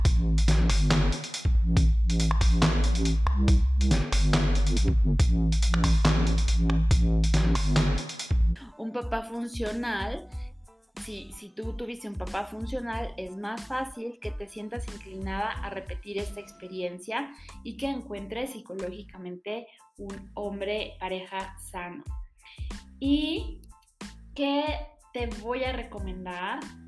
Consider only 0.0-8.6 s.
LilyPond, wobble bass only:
\new Staff \with { instrumentName = "Wobble bass" } { \clef bass \time 4/4 \key a \minor \tempo 4 = 140 a,,4. g,,4 r4 a,,8~ | a,,2.~ a,,8 c,8~ | c,4 g,,16 r16 g,,4. a,,8 g,,8 | a,,2. a,,4 |
a,,4. g,,4 r4 a,,8 | }